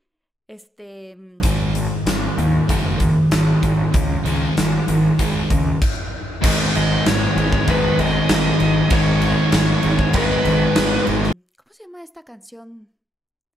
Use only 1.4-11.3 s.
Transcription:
<<
  \new Staff \with { instrumentName = "Lead electric guitar" } { \time 4/4 \key gis \minor \tempo 4 = 96 r1 | r1 | r8 dis''8 cis''4 b'8 dis''4. | cis''2 b'4. r8 | }
  \new Staff \with { instrumentName = "Distorted electric guitar" } { \clef bass \time 4/4 \key gis \minor r1 | r1 | <gis, dis gis b dis'>2 <gis, dis gis b dis'>2 | <gis, dis gis b dis'>2 <gis, dis gis b dis'>2 | }
  \new Staff \with { instrumentName = "Distorted electric guitar" } { \clef bass \time 4/4 \key gis \minor <gis, dis gis>8 <gis, dis>8 <gis, dis>8 <gis, dis>8 <gis, dis gis>8 <gis, dis>8 <gis, dis>8 <gis, dis>8 | <gis, dis>8 <gis, dis gis>8 <gis, dis>8 <gis, dis>8 <gis, dis gis>8 <gis, dis>8 r4 | <gis, dis gis>2 <gis, dis gis>2 | <gis, dis gis>2 <gis, dis gis>2 | }
  \new Staff \with { instrumentName = "Distorted electric guitar" } { \clef bass \time 4/4 \key gis \minor <gis, dis gis>8 <gis, dis>8 <gis, dis>8 <gis, dis>8 <gis, dis gis>8 <gis, dis>8 <gis, dis>8 <gis, dis>8 | <gis, dis>8 <gis, dis gis>8 <gis, dis>8 <gis, dis>8 <gis, dis gis>8 <gis, dis>8 r4 | <gis, dis gis>2 <gis, dis gis>2 | <gis, dis gis>2 <gis, dis gis>2 | }
  \new Staff \with { instrumentName = "Picked electric bass" } { \clef bass \time 4/4 \key gis \minor gis,,4 gis,,8 dis,8 fis,,4 gis,,8 gis,,8 | cis,8 cis,8 gis,,8 gis,,8 gis,,8 cis,8 r4 | gis,,8 gis,,8 gis,,8 gis,,8 gis,,8 gis,,8 gis,,8 gis,,8 | gis,,4 gis,,8 gis,,8 gis,,8 gis,,8 gis,,8 gis,,8 | }
  \new DrumStaff \with { instrumentName = "Drums" } \drummode { \time 4/4 <hh bd>8 hh8 <hh sn>8 hh8 <hh bd>8 <hh bd>8 <hh sn>8 <hh bd>8 | <hh bd>8 hh8 <hh sn>8 hh8 <hh bd>8 <hh bd>8 <cymc bd>4 | <cymc bd>8 <cymc sn>8 <cymc sn>8 cymc16 bd16 <cymc bd>8 cymc8 <cymc sn>8 cymc8 | <cymc bd>8 cymc8 <cymc sn>8 cymc16 bd16 <cymc bd>8 cymc8 <cymc sn>8 cymc16 sn16 | }
>>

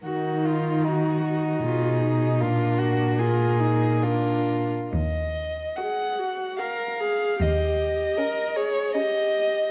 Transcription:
<<
  \new Staff \with { instrumentName = "Violin" } { \time 3/4 \key ees \minor \tempo 4 = 74 bes'4 ges'4 aes'4 | bes'4 bes'4 bes'8. r16 | ees''4 ges''4 f''4 | ees''4. des''8 ees''4 | }
  \new Staff \with { instrumentName = "Viola" } { \time 3/4 \key ees \minor ees'4 ges'4 f'8 ees'8 | d'4 f'8 ees'8 d'8. r16 | r4 aes'8 ges'8 bes'8 aes'8 | g'4 bes'8 aes'8 g'4 | }
  \new Staff \with { instrumentName = "Violin" } { \time 3/4 \key ees \minor ges'8 f'8 ees'8 ees'4. | f'8 ges'8 aes'4 f'8. r16 | r4 ges'4 ges'4 | r4 des'4 des'4 | }
  \new Staff \with { instrumentName = "Cello" } { \clef bass \time 3/4 \key ees \minor ees2 ces4 | bes,2~ bes,8. r16 | ees,4 r2 | ees,4 r2 | }
>>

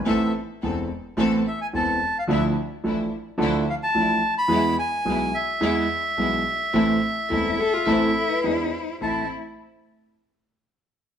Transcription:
<<
  \new Staff \with { instrumentName = "Bandoneon" } { \time 4/4 \key a \minor \tempo 4 = 107 e''8 r2 e''16 gis''16 a''8. f''16 | e''8 r2 f''16 a''4 b''16~ | b''8 gis''4 e''2~ e''8~ | e''2. r4 |
a''8 r2. r8 | }
  \new Staff \with { instrumentName = "Vibraphone" } { \time 4/4 \key a \minor r1 | r1 | r1 | r4 a'8 gis'8 a'8. b'16 c''4 |
c''8 r2. r8 | }
  \new Staff \with { instrumentName = "Cello" } { \time 4/4 \key a \minor r1 | r1 | r1 | r4 e'8 a'16 f'16 e'2 |
e'8 r2. r8 | }
  \new Staff \with { instrumentName = "String section" } { \time 4/4 \key a \minor <b c' a'>8 r8 <b c' a'>8 r8 <b c' a'>8 r8 <b c' a'>8 r8 | <f d' e'>8 r8 <f d' e'>8 r8 <f d' e'>8 r8 <f d' e'>8 r8 | <gis b e'>8 r8 <gis b e'>8 r8 <gis b e'>8 r8 <gis b e'>8 r8 | <a c' e'>8 r8 <a c' e'>8 r8 <a c' e'>8 r8 <gis d' e'>8 r8 |
<a c' e'>8 r2. r8 | }
  \new Staff \with { instrumentName = "Grand piano" } { \clef bass \time 4/4 \key a \minor <a,, a, e b c' a'>8 r8 <e,, e, e b c' a'>8 r8 <a,, a, e b c' a'>8 r8 <e,, e, e b c' a'>8 r8 | <d, d f d' e' a'>8 r8 <a,, a, f d' e' a'>8 r8 <d, d f d' e' a'>8 r8 <a,, a, f d' e' a'>8 r8 | <e, e gis b gis'>8 r8 <b,, b, e gis b gis'>8 r8 <e, e gis b gis'>8 r8 <b,, b, e gis b gis'>8 r8 | <a,, a, e a c' a'>8 r8 <e,, e, e a c' a'>8 r8 <a,, a, e a c' a'>8 r8 <e, e b d' gis'>8 r8 |
<a,, c' e' a'>8 r2. r8 | }
>>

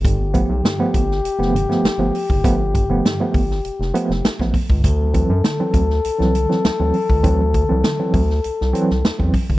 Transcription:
<<
  \new Staff \with { instrumentName = "Trombone" } { \time 4/4 \key g \lydian \tempo 4 = 100 g'1~ | g'2.~ g'8 r8 | a'1~ | a'2.~ a'8 r8 | }
  \new Staff \with { instrumentName = "Tine electric piano" } { \clef bass \time 4/4 \key g \lydian <g, d>16 <a b>16 <f a b>16 r16 <g, d>16 <f a b>16 <a b>16 r8 <f a b>16 <g, d>16 <f a b>16 r16 <f a b>16 r16 <g, d>16 | <f a b>16 r16 <g, d>16 <f a b>16 <g, d>16 <f a b>16 <a b>16 r8. <f a b>16 r8 <f a b>16 r16 <g, d>16 | d16 <fis c'>16 <e fis c'>16 r16 d16 <e fis c'>16 <fis c'>16 r8 <e fis c'>16 r16 <e fis c'>16 r16 <e fis c'>16 r16 d16 | <e fis c'>16 r16 d16 <e fis c'>16 d16 <e fis c'>16 <fis c'>16 r8. <e fis c'>16 r8 <e fis c'>16 r16 d16 | }
  \new Staff \with { instrumentName = "Analog synth bass" } { \clef bass \time 4/4 \key g \lydian g,,8. b,,16 r8 g,,8 f,,16 f,,8 r16 g,,16 g,,16 r16 fis,,16 | g,,8. f,,16 r8 g,,8 f,,16 f,,16 r16 f,,16 a,,16 a,,16 r16 cis,16 | d,8. fis,16 r8 d,8 c,16 c,8 r16 d,16 d,16 r16 cis,16 | d,8. c,16 r8 d,8 c,16 c,16 r16 c,16 e,16 e,16 r16 fis,,16 | }
  \new DrumStaff \with { instrumentName = "Drums" } \drummode { \time 4/4 <hh bd>8 <hh bd>8 <hh sn>8 <hh bd>16 sn16 hh16 sn16 hh16 sn16 <hh sn>8 hho16 bd16 | <hh bd>8 <hh bd>8 <hh sn>8 <hho bd>16 sn16 hh16 sn16 hh16 sn16 <hh sn>16 <bd sn>16 <hho bd>16 bd16 | <hh bd>8 <hh bd>8 <hh sn>8 <hh bd>16 sn16 hh16 sn16 hh16 sn16 <hh sn>8 hho16 bd16 | <hh bd>8 <hh bd>8 <hh sn>8 <hho bd>16 sn16 hh16 sn16 hh16 sn16 <hh sn>16 bd16 <hho bd>16 bd16 | }
>>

